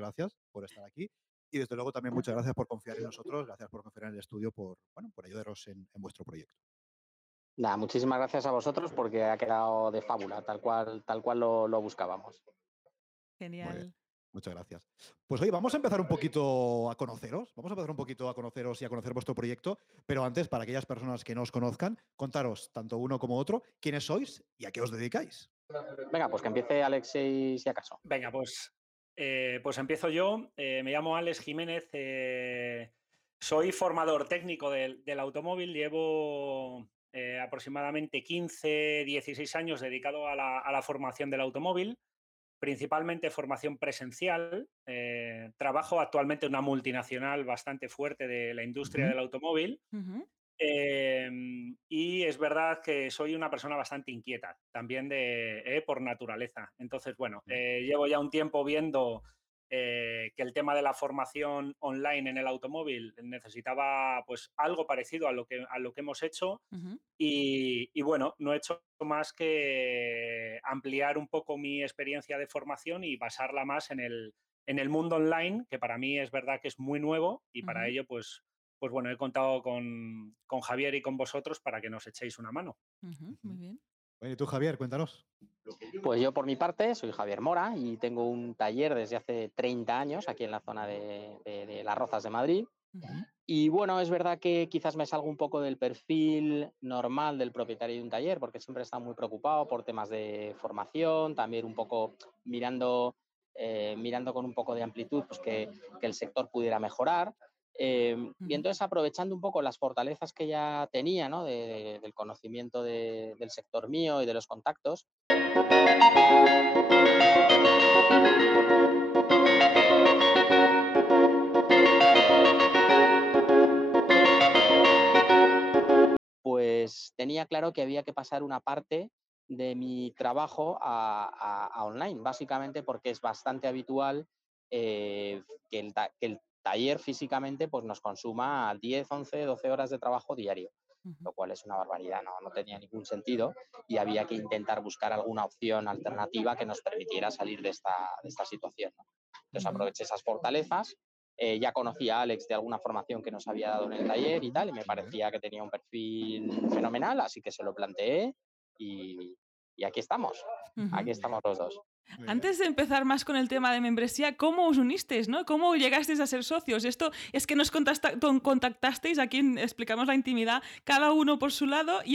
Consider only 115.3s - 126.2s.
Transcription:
115.55 115.61 C#4 medium
115.55 115.61 F#4 medium
115.55 115.61 A#4 medium
115.70 115.86 C#4 medium
115.70 115.86 F#4 medium
115.70 115.87 A#4 medium
115.70 115.85 A#4 medium
115.70 115.86 D#5 medium
115.86 115.92 C#5 medium
115.86 115.91 F5 medium
116.01 116.07 F5 medium
116.01 116.06 A#5 loud
116.15 116.21 C#4 medium
116.15 116.21 F4 medium
116.15 116.21 G#4 medium
116.15 116.44 F5 medium
116.15 116.44 G#5 loud
116.30 116.46 C#4 medium
116.30 116.46 F4 medium
116.30 116.46 G#4 medium
116.46 116.60 C#5 medium
116.46 116.60 F5 medium
116.75 116.81 C#4 medium
116.75 116.81 F4 medium
116.75 116.81 A#4 medium
116.90 117.06 C#4 medium
116.90 117.06 F4 medium
116.90 117.05 F4 medium
116.90 117.06 A#4 medium
116.90 117.05 C5 medium
117.06 117.20 A#4 medium
117.06 117.19 C#5 loud
117.20 117.49 C#5 medium
117.20 117.49 F5 loud
117.35 117.40 C#4 medium
117.35 117.41 F4 medium
117.35 117.41 C5 medium
117.50 117.66 C#4 medium
117.50 117.66 F4 medium
117.50 117.66 A#4 medium
117.50 117.56 C5 medium
117.50 117.55 D#5 medium
117.65 117.80 A#4 medium
117.65 117.78 C#5 medium
117.80 118.09 A#4 medium
117.80 118.08 C#5 medium
117.94 118.00 C#4 medium
117.94 118.00 F#4 medium
117.94 118.00 A#4 medium
118.10 118.26 C#4 medium
118.10 118.17 C#4 medium
118.10 118.26 F#4 medium
118.10 118.16 F#4 medium
118.10 118.26 A#4 medium
118.25 118.40 F4 medium
118.25 118.39 G#4 medium
118.39 118.82 F4 medium
118.39 118.82 A#4 medium
118.55 118.60 C#4 medium
118.55 118.61 F4 medium
118.55 118.61 A#4 medium
118.69 118.86 C#4 medium
118.69 118.86 F4 medium
118.69 118.86 A#4 medium
119.15 119.20 C#4 medium
119.15 119.20 F4 medium
119.15 119.21 A#4 medium
119.30 119.46 C#4 medium
119.30 119.46 F4 medium
119.30 119.36 F4 medium
119.30 119.46 C5 medium
119.30 119.36 C5 medium
119.46 119.60 A#4 medium
119.46 119.59 C#5 medium
119.60 119.65 C#5 medium
119.60 119.66 F5 medium
119.75 119.80 C#4 medium
119.75 119.80 F4 medium
119.75 119.81 A#4 medium
119.75 120.04 C5 medium
119.75 120.04 D#5 medium
119.90 120.06 C#4 medium
119.90 120.06 F4 medium
119.90 120.06 C5 medium
120.06 120.11 A#4 medium
120.06 120.11 C#5 medium
120.21 120.34 A#4 medium
120.21 120.35 C#5 medium
120.35 120.40 C#4 medium
120.35 120.41 F#4 medium
120.35 120.41 A#4 medium
120.50 120.66 C#4 medium
120.50 120.66 F#4 medium
120.50 120.79 F#4 medium
120.50 120.66 A#4 medium
120.50 120.79 A#4 medium
120.95 121.00 C#4 medium
120.95 121.00 F4 medium
120.95 121.01 G#4 medium
121.10 121.26 C#4 medium
121.10 121.26 F4 medium
121.10 121.26 A#4 medium
121.54 121.60 C#4 medium
121.54 121.60 F4 medium
121.54 121.60 A#4 medium
121.69 121.85 C#4 medium
121.69 121.86 F4 medium
121.69 121.84 F4 medium
121.69 121.86 A#4 medium
121.69 121.84 C5 medium
121.86 121.99 A#4 medium
121.86 121.99 C#5 medium
122.01 122.14 C#5 medium
122.01 122.14 F5 loud
122.14 122.20 C#4 medium
122.14 122.20 F4 medium
122.14 122.20 A#4 medium
122.14 122.43 C5 medium
122.14 122.43 D#5 loud
122.29 122.45 C#4 medium
122.29 122.45 F4 medium
122.29 122.46 A#4 medium
122.45 122.50 A#4 medium
122.45 122.50 C#5 medium
122.60 122.66 A#4 medium
122.60 122.65 C#5 medium
122.74 122.80 C#4 medium
122.74 122.80 F#4 medium
122.74 122.89 F#4 medium
122.74 122.89 A#4 medium
122.74 122.80 A#4 medium
122.89 123.05 C#4 medium
122.89 123.05 F#4 medium
122.89 123.18 F#4 medium
122.89 123.05 G#4 medium
122.89 123.17 A#4 medium
123.34 123.39 C#4 medium
123.34 123.40 F4 medium
123.34 123.40 G#4 medium
123.49 123.65 C#4 medium
123.49 123.65 F4 medium
123.49 123.65 G#4 medium
123.94 123.99 C#4 medium
123.94 124.00 F4 medium
123.94 124.00 A#4 medium
124.09 124.25 C#4 medium
124.09 124.25 F4 medium
124.09 124.24 F4 medium
124.09 124.25 C5 medium
124.09 124.24 C5 medium
124.25 124.39 A#4 medium
124.25 124.39 C#5 medium
124.41 124.46 C#5 medium
124.41 124.46 F5 loud
124.54 124.59 C#4 medium
124.54 124.60 F4 medium
124.54 124.60 A#4 medium
124.54 124.83 C5 medium
124.54 124.83 D#5 medium
124.69 124.85 C#4 medium
124.69 124.85 F4 medium
124.69 124.85 A#4 medium
124.84 125.12 A#4 medium
124.84 125.12 C#5 medium
125.14 125.19 C#4 medium
125.14 125.20 F#4 medium
125.14 125.21 F#4 medium
125.14 125.20 A#4 medium
125.29 125.45 C#4 medium
125.29 125.45 F#4 medium
125.29 125.58 F#4 medium
125.29 125.57 A#4 medium
125.29 125.45 A#4 medium
125.74 125.79 C#4 medium
125.74 125.79 F4 medium
125.74 125.80 G#4 medium
125.89 126.05 C#4 medium
125.89 126.05 F4 medium
125.89 126.05 G#4 medium

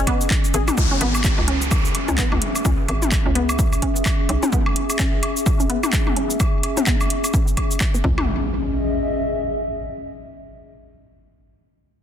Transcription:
0.00 0.76 C#4 medium
0.00 0.77 G#4 medium
0.00 0.80 D#5 loud
0.07 0.10 B3 medium
0.07 kick medium
0.07 closed hi-hat medium
0.07 low woodblock medium
0.21 shaker soft
0.31 kick loud
0.31 clap loud
0.31 low woodblock soft
0.44 shaker soft
0.54 0.70 G#1 loud
0.54 0.59 G#4 medium
0.54 closed hi-hat medium
0.54 shaker medium
0.68 mid tom loud
0.68 low woodblock medium
0.68 shaker soft
0.77 0.86 C#2 loud
0.77 8.03 C#4 medium
0.77 kick loud
0.77 downlifter medium
0.77 low woodblock soft
0.77 shaker medium
0.91 0.93 C#4 medium
1.01 1.30 G#1 loud
1.01 1.09 B3 loud
1.01 closed hi-hat medium
1.09 8.04 G#4 medium
1.15 8.04 E5 medium
1.15 low woodblock medium
1.15 shaker soft
1.24 kick loud
1.24 clap loud
1.24 shaker medium
1.38 1.89 C#2 medium
1.38 low woodblock soft
1.48 1.51 C#4 medium
1.48 closed hi-hat medium
1.62 shaker soft
1.71 kick loud
1.71 low woodblock medium
1.71 shaker medium
1.85 shaker soft
1.95 closed hi-hat medium
1.95 low woodblock soft
2.08 2.22 C#2 medium
2.08 2.11 C#4 medium
2.08 mid tom medium
2.08 shaker soft
2.18 2.26 B3 loud
2.18 kick loud
2.18 clap loud
2.18 shaker medium
2.32 2.38 C#2 medium
2.32 mid tom medium
2.32 low woodblock medium
2.42 closed hi-hat medium
2.55 low woodblock soft
2.55 shaker soft
2.65 2.74 C#2 medium
2.65 2.68 C#4 medium
2.65 kick loud
2.65 shaker medium
2.88 3.18 G#1 loud
2.88 closed hi-hat medium
2.88 low woodblock medium
3.02 mid tom medium
3.02 shaker soft
3.12 kick loud
3.12 clap loud
3.12 low woodblock soft
3.12 shaker medium
3.26 3.76 C#2 medium
3.26 3.28 C#4 medium
3.35 3.43 B3 loud
3.35 closed hi-hat medium
3.49 low woodblock medium
3.49 shaker soft
3.59 kick loud
3.59 shaker medium
3.73 low woodblock soft
3.73 shaker soft
3.82 3.85 C#4 medium
3.82 kick medium
3.82 closed hi-hat loud
3.96 shaker soft
4.06 kick loud
4.06 clap loud
4.06 low woodblock medium
4.06 shaker medium
4.29 4.38 B1 medium
4.29 closed hi-hat medium
4.29 low woodblock soft
4.43 4.45 C#4 medium
4.43 mid tom loud
4.43 shaker soft
4.52 4.60 B3 loud
4.52 kick loud
4.52 shaker soft
4.66 low woodblock medium
4.76 closed hi-hat medium
4.90 low woodblock soft
4.90 shaker soft
4.99 5.02 C#4 medium
4.99 kick loud
4.99 clap medium
4.99 shaker medium
5.23 closed hi-hat medium
5.23 low woodblock medium
5.37 shaker soft
5.46 kick loud
5.46 low woodblock soft
5.46 shaker soft
5.60 5.62 C#4 medium
5.60 shaker soft
5.70 5.77 B3 loud
5.70 closed hi-hat loud
5.83 mid tom medium
5.83 low woodblock medium
5.83 shaker soft
5.93 kick loud
5.93 clap medium
5.93 shaker medium
6.07 mid tom medium
6.07 low woodblock soft
6.16 6.20 C#4 medium
6.16 closed hi-hat medium
6.30 shaker soft
6.40 kick loud
6.40 low woodblock medium
6.40 shaker soft
6.63 closed hi-hat medium
6.63 low woodblock soft
6.77 6.79 C#4 medium
6.77 mid tom medium
6.77 shaker soft
6.87 6.95 B3 medium
6.87 kick loud
6.87 clap medium
6.87 shaker soft
7.01 low woodblock medium
7.01 shaker soft
7.10 closed hi-hat medium
7.24 low woodblock soft
7.24 shaker soft
7.34 7.37 C#4 medium
7.34 kick loud
7.34 shaker soft
7.47 shaker soft
7.57 kick medium
7.57 closed hi-hat medium
7.57 low woodblock medium
7.71 shaker soft
7.81 kick loud
7.81 clap medium
7.81 low woodblock soft
7.81 shaker medium
7.94 7.98 B3 medium
7.94 shaker soft
8.04 8.26 C#2 medium
8.04 8.26 C#4 medium
8.04 9.88 C#4 medium
8.04 kick loud
8.04 impact medium
8.12 9.88 G#4 medium
8.18 mid tom medium
8.18 low woodblock medium
8.43 10.11 D#5 medium
8.49 10.11 E5 medium

